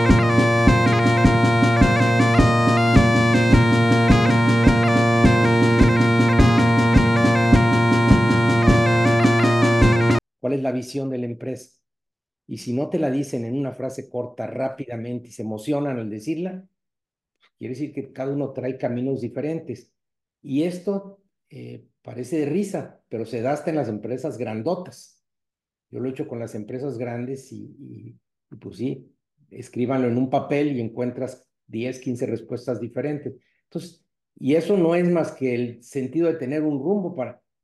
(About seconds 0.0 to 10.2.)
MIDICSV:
0, 0, Header, 1, 3, 480
1, 0, Start_track
1, 0, Key_signature, -2, "major"
1, 0, Tempo, 380952
1, 848, Time_signature, 6, 3, 24, 8
1, 12834, End_track
2, 0, Start_track
2, 0, Title_t, "Bagpipes"
2, 0, Program_c, 0, 109
2, 0, Note_on_c, 0, 46, 89
2, 0, Note_on_c, 0, 58, 89
2, 0, Note_on_c, 0, 65, 89
2, 68, Note_on_c, 0, 72, 87
2, 123, Note_off_c, 0, 72, 0
2, 123, Note_on_c, 0, 70, 87
2, 238, Note_on_c, 0, 77, 78
2, 239, Note_off_c, 0, 70, 0
2, 284, Note_off_c, 0, 77, 0
2, 285, Note_on_c, 0, 75, 78
2, 375, Note_off_c, 0, 75, 0
2, 375, Note_on_c, 0, 74, 98
2, 861, Note_off_c, 0, 74, 0
2, 861, Note_on_c, 0, 72, 102
2, 1082, Note_off_c, 0, 72, 0
2, 1082, Note_on_c, 0, 70, 90
2, 1173, Note_off_c, 0, 70, 0
2, 1173, Note_on_c, 0, 68, 74
2, 1256, Note_off_c, 0, 68, 0
2, 1256, Note_on_c, 0, 70, 96
2, 1477, Note_off_c, 0, 70, 0
2, 1477, Note_on_c, 0, 72, 70
2, 1569, Note_off_c, 0, 72, 0
2, 1569, Note_on_c, 0, 70, 92
2, 2224, Note_off_c, 0, 70, 0
2, 2224, Note_on_c, 0, 74, 75
2, 2287, Note_off_c, 0, 74, 0
2, 2287, Note_on_c, 0, 72, 106
2, 2475, Note_off_c, 0, 72, 0
2, 2475, Note_on_c, 0, 74, 89
2, 2521, Note_off_c, 0, 74, 0
2, 2521, Note_on_c, 0, 72, 89
2, 2770, Note_off_c, 0, 72, 0
2, 2770, Note_on_c, 0, 74, 100
2, 2953, Note_on_c, 0, 77, 104
2, 2954, Note_off_c, 0, 74, 0
2, 3003, Note_off_c, 0, 77, 0
2, 3003, Note_on_c, 0, 75, 104
2, 3490, Note_off_c, 0, 75, 0
2, 3490, Note_on_c, 0, 77, 105
2, 3727, Note_off_c, 0, 77, 0
2, 3727, Note_on_c, 0, 74, 106
2, 4209, Note_off_c, 0, 74, 0
2, 4209, Note_on_c, 0, 72, 102
2, 4452, Note_off_c, 0, 72, 0
2, 4452, Note_on_c, 0, 70, 96
2, 5141, Note_off_c, 0, 70, 0
2, 5141, Note_on_c, 0, 72, 96
2, 5183, Note_off_c, 0, 72, 0
2, 5183, Note_on_c, 0, 68, 96
2, 5364, Note_off_c, 0, 68, 0
2, 5364, Note_on_c, 0, 72, 82
2, 5415, Note_off_c, 0, 72, 0
2, 5415, Note_on_c, 0, 70, 82
2, 5842, Note_off_c, 0, 70, 0
2, 5842, Note_on_c, 0, 72, 88
2, 5895, Note_off_c, 0, 72, 0
2, 5895, Note_on_c, 0, 70, 88
2, 6092, Note_off_c, 0, 70, 0
2, 6092, Note_on_c, 0, 77, 100
2, 6147, Note_off_c, 0, 77, 0
2, 6147, Note_on_c, 0, 74, 100
2, 6622, Note_off_c, 0, 74, 0
2, 6622, Note_on_c, 0, 72, 97
2, 6867, Note_off_c, 0, 72, 0
2, 6867, Note_on_c, 0, 70, 89
2, 7300, Note_off_c, 0, 70, 0
2, 7300, Note_on_c, 0, 72, 82
2, 7350, Note_off_c, 0, 72, 0
2, 7350, Note_on_c, 0, 70, 82
2, 7418, Note_off_c, 0, 70, 0
2, 7418, Note_on_c, 0, 72, 81
2, 7512, Note_off_c, 0, 72, 0
2, 7512, Note_on_c, 0, 70, 89
2, 7926, Note_off_c, 0, 70, 0
2, 7926, Note_on_c, 0, 72, 70
2, 7972, Note_off_c, 0, 72, 0
2, 7972, Note_on_c, 0, 70, 70
2, 8054, Note_off_c, 0, 70, 0
2, 8054, Note_on_c, 0, 68, 86
2, 8299, Note_off_c, 0, 68, 0
2, 8299, Note_on_c, 0, 70, 81
2, 8743, Note_on_c, 0, 72, 93
2, 8744, Note_off_c, 0, 70, 0
2, 8786, Note_off_c, 0, 72, 0
2, 8786, Note_on_c, 0, 70, 93
2, 9025, Note_off_c, 0, 70, 0
2, 9025, Note_on_c, 0, 74, 101
2, 9267, Note_off_c, 0, 74, 0
2, 9267, Note_on_c, 0, 72, 87
2, 9518, Note_off_c, 0, 72, 0
2, 9518, Note_on_c, 0, 70, 83
2, 10870, Note_off_c, 0, 70, 0
2, 10870, Note_on_c, 0, 75, 76
2, 10927, Note_off_c, 0, 75, 0
2, 10927, Note_on_c, 0, 74, 106
2, 11168, Note_off_c, 0, 74, 0
2, 11168, Note_on_c, 0, 72, 88
2, 11407, Note_off_c, 0, 72, 0
2, 11407, Note_on_c, 0, 74, 88
2, 11589, Note_off_c, 0, 74, 0
2, 11589, Note_on_c, 0, 77, 100
2, 11641, Note_off_c, 0, 77, 0
2, 11641, Note_on_c, 0, 74, 100
2, 11837, Note_off_c, 0, 74, 0
2, 11837, Note_on_c, 0, 77, 105
2, 11885, Note_off_c, 0, 77, 0
2, 11885, Note_on_c, 0, 75, 105
2, 12126, Note_off_c, 0, 75, 0
2, 12126, Note_on_c, 0, 74, 95
2, 12373, Note_off_c, 0, 74, 0
2, 12373, Note_on_c, 0, 72, 98
2, 12508, Note_off_c, 0, 72, 0
2, 12508, Note_on_c, 0, 74, 61
2, 12551, Note_off_c, 0, 74, 0
2, 12551, Note_on_c, 0, 72, 61
2, 12604, Note_off_c, 0, 72, 0
2, 12604, Note_on_c, 0, 70, 84
2, 12728, Note_off_c, 0, 70, 0
2, 12728, Note_on_c, 0, 77, 70
2, 12784, Note_off_c, 0, 77, 0
2, 12784, Note_on_c, 0, 75, 70
2, 12834, Note_off_c, 0, 46, 0
2, 12834, Note_off_c, 0, 58, 0
2, 12834, Note_off_c, 0, 65, 0
2, 12834, Note_off_c, 0, 75, 0
2, 12834, End_track
3, 0, Start_track
3, 0, Title_t, "Drums"
3, 116, Note_on_c, 9, 35, 52
3, 116, Note_on_c, 9, 38, 93
3, 242, Note_off_c, 9, 35, 0
3, 242, Note_off_c, 9, 38, 0
3, 359, Note_on_c, 9, 38, 31
3, 478, Note_off_c, 9, 38, 0
3, 478, Note_on_c, 9, 38, 84
3, 604, Note_off_c, 9, 38, 0
3, 726, Note_on_c, 9, 38, 30
3, 846, Note_off_c, 9, 38, 0
3, 846, Note_on_c, 9, 35, 56
3, 846, Note_on_c, 9, 38, 92
3, 972, Note_off_c, 9, 35, 0
3, 972, Note_off_c, 9, 38, 0
3, 1086, Note_on_c, 9, 38, 82
3, 1209, Note_off_c, 9, 38, 0
3, 1209, Note_on_c, 9, 38, 30
3, 1326, Note_off_c, 9, 38, 0
3, 1326, Note_on_c, 9, 38, 71
3, 1451, Note_off_c, 9, 38, 0
3, 1451, Note_on_c, 9, 38, 28
3, 1568, Note_off_c, 9, 38, 0
3, 1568, Note_on_c, 9, 35, 55
3, 1568, Note_on_c, 9, 38, 95
3, 1694, Note_off_c, 9, 35, 0
3, 1694, Note_off_c, 9, 38, 0
3, 1807, Note_on_c, 9, 38, 81
3, 1933, Note_off_c, 9, 38, 0
3, 2046, Note_on_c, 9, 38, 79
3, 2172, Note_off_c, 9, 38, 0
3, 2284, Note_on_c, 9, 35, 51
3, 2284, Note_on_c, 9, 38, 85
3, 2410, Note_off_c, 9, 35, 0
3, 2410, Note_off_c, 9, 38, 0
3, 2527, Note_on_c, 9, 38, 74
3, 2653, Note_off_c, 9, 38, 0
3, 2767, Note_on_c, 9, 38, 78
3, 2893, Note_off_c, 9, 38, 0
3, 3006, Note_on_c, 9, 35, 53
3, 3006, Note_on_c, 9, 38, 101
3, 3132, Note_off_c, 9, 35, 0
3, 3132, Note_off_c, 9, 38, 0
3, 3249, Note_on_c, 9, 38, 29
3, 3365, Note_off_c, 9, 38, 0
3, 3365, Note_on_c, 9, 38, 78
3, 3491, Note_off_c, 9, 38, 0
3, 3608, Note_on_c, 9, 38, 30
3, 3728, Note_off_c, 9, 38, 0
3, 3728, Note_on_c, 9, 35, 58
3, 3728, Note_on_c, 9, 38, 97
3, 3854, Note_off_c, 9, 35, 0
3, 3854, Note_off_c, 9, 38, 0
3, 3966, Note_on_c, 9, 38, 75
3, 4088, Note_off_c, 9, 38, 0
3, 4088, Note_on_c, 9, 38, 30
3, 4208, Note_off_c, 9, 38, 0
3, 4208, Note_on_c, 9, 38, 71
3, 4328, Note_off_c, 9, 38, 0
3, 4328, Note_on_c, 9, 38, 27
3, 4443, Note_off_c, 9, 38, 0
3, 4443, Note_on_c, 9, 35, 58
3, 4443, Note_on_c, 9, 38, 88
3, 4569, Note_off_c, 9, 35, 0
3, 4569, Note_off_c, 9, 38, 0
3, 4682, Note_on_c, 9, 38, 80
3, 4808, Note_off_c, 9, 38, 0
3, 4921, Note_on_c, 9, 38, 79
3, 5047, Note_off_c, 9, 38, 0
3, 5160, Note_on_c, 9, 35, 55
3, 5160, Note_on_c, 9, 38, 86
3, 5286, Note_off_c, 9, 35, 0
3, 5286, Note_off_c, 9, 38, 0
3, 5401, Note_on_c, 9, 38, 71
3, 5527, Note_off_c, 9, 38, 0
3, 5639, Note_on_c, 9, 38, 69
3, 5765, Note_off_c, 9, 38, 0
3, 5879, Note_on_c, 9, 35, 54
3, 5879, Note_on_c, 9, 38, 96
3, 6005, Note_off_c, 9, 35, 0
3, 6005, Note_off_c, 9, 38, 0
3, 6117, Note_on_c, 9, 38, 28
3, 6243, Note_off_c, 9, 38, 0
3, 6243, Note_on_c, 9, 38, 73
3, 6369, Note_off_c, 9, 38, 0
3, 6488, Note_on_c, 9, 38, 28
3, 6600, Note_off_c, 9, 38, 0
3, 6600, Note_on_c, 9, 35, 53
3, 6600, Note_on_c, 9, 38, 88
3, 6726, Note_off_c, 9, 35, 0
3, 6726, Note_off_c, 9, 38, 0
3, 6843, Note_on_c, 9, 38, 68
3, 6961, Note_off_c, 9, 38, 0
3, 6961, Note_on_c, 9, 38, 28
3, 7078, Note_off_c, 9, 38, 0
3, 7078, Note_on_c, 9, 38, 74
3, 7200, Note_off_c, 9, 38, 0
3, 7200, Note_on_c, 9, 38, 28
3, 7318, Note_off_c, 9, 38, 0
3, 7318, Note_on_c, 9, 35, 55
3, 7318, Note_on_c, 9, 38, 97
3, 7444, Note_off_c, 9, 35, 0
3, 7444, Note_off_c, 9, 38, 0
3, 7558, Note_on_c, 9, 38, 80
3, 7684, Note_off_c, 9, 38, 0
3, 7802, Note_on_c, 9, 38, 77
3, 7928, Note_off_c, 9, 38, 0
3, 8048, Note_on_c, 9, 35, 59
3, 8048, Note_on_c, 9, 38, 85
3, 8174, Note_off_c, 9, 35, 0
3, 8174, Note_off_c, 9, 38, 0
3, 8288, Note_on_c, 9, 38, 82
3, 8414, Note_off_c, 9, 38, 0
3, 8415, Note_on_c, 9, 38, 27
3, 8536, Note_off_c, 9, 38, 0
3, 8536, Note_on_c, 9, 38, 72
3, 8662, Note_off_c, 9, 38, 0
3, 8768, Note_on_c, 9, 35, 57
3, 8768, Note_on_c, 9, 38, 99
3, 8894, Note_off_c, 9, 35, 0
3, 8894, Note_off_c, 9, 38, 0
3, 9010, Note_on_c, 9, 38, 34
3, 9124, Note_off_c, 9, 38, 0
3, 9124, Note_on_c, 9, 38, 85
3, 9250, Note_off_c, 9, 38, 0
3, 9367, Note_on_c, 9, 38, 32
3, 9482, Note_off_c, 9, 38, 0
3, 9482, Note_on_c, 9, 35, 59
3, 9482, Note_on_c, 9, 38, 87
3, 9608, Note_off_c, 9, 35, 0
3, 9608, Note_off_c, 9, 38, 0
3, 9724, Note_on_c, 9, 38, 77
3, 9848, Note_off_c, 9, 38, 0
3, 9848, Note_on_c, 9, 38, 31
3, 9972, Note_off_c, 9, 38, 0
3, 9972, Note_on_c, 9, 38, 78
3, 10092, Note_off_c, 9, 38, 0
3, 10092, Note_on_c, 9, 38, 25
3, 10210, Note_off_c, 9, 38, 0
3, 10210, Note_on_c, 9, 35, 57
3, 10210, Note_on_c, 9, 38, 106
3, 10336, Note_off_c, 9, 35, 0
3, 10336, Note_off_c, 9, 38, 0
3, 10451, Note_on_c, 9, 38, 86
3, 10577, Note_off_c, 9, 38, 0
3, 10690, Note_on_c, 9, 38, 77
3, 10816, Note_off_c, 9, 38, 0
3, 10932, Note_on_c, 9, 35, 56
3, 10932, Note_on_c, 9, 38, 96
3, 11058, Note_off_c, 9, 35, 0
3, 11058, Note_off_c, 9, 38, 0
3, 11411, Note_on_c, 9, 38, 64
3, 11537, Note_off_c, 9, 38, 0
3, 11647, Note_on_c, 9, 38, 88
3, 11773, Note_off_c, 9, 38, 0
3, 11886, Note_on_c, 9, 38, 80
3, 12012, Note_off_c, 9, 38, 0
3, 12129, Note_on_c, 9, 38, 76
3, 12244, Note_off_c, 9, 38, 0
3, 12244, Note_on_c, 9, 38, 28
3, 12365, Note_off_c, 9, 38, 0
3, 12365, Note_on_c, 9, 35, 55
3, 12365, Note_on_c, 9, 38, 82
3, 12491, Note_off_c, 9, 35, 0
3, 12491, Note_off_c, 9, 38, 0
3, 12601, Note_on_c, 9, 38, 26
3, 12721, Note_off_c, 9, 38, 0
3, 12721, Note_on_c, 9, 38, 73
3, 12834, Note_off_c, 9, 38, 0
3, 12834, End_track
0, 0, End_of_file